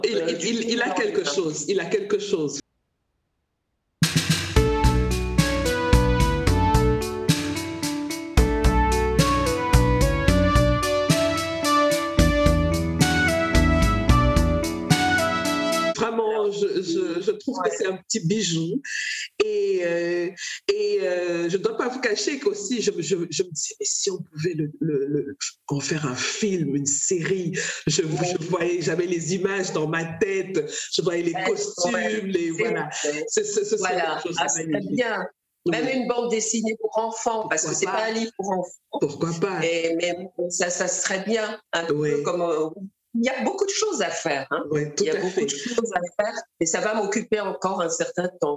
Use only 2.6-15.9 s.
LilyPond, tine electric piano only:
\new Staff \with { instrumentName = "Tine electric piano" } { \time 7/8 \key b \dorian \tempo 4 = 110 r2. r8 | d'4 fis'8 d'8 e'8 d'8 e'8 | d'4 fis'8 d'8 e'8 d'8 e'8 | d'4 fis'8 d'8 e'8 d'8 e'8 |
d'4 fis'8 d'8 e'8 d'8 e'8 | d'4 e'8 d'8 e'8 d'8 e'8 | d'4 e'8 d'8 e'8 d'8 e'8 | }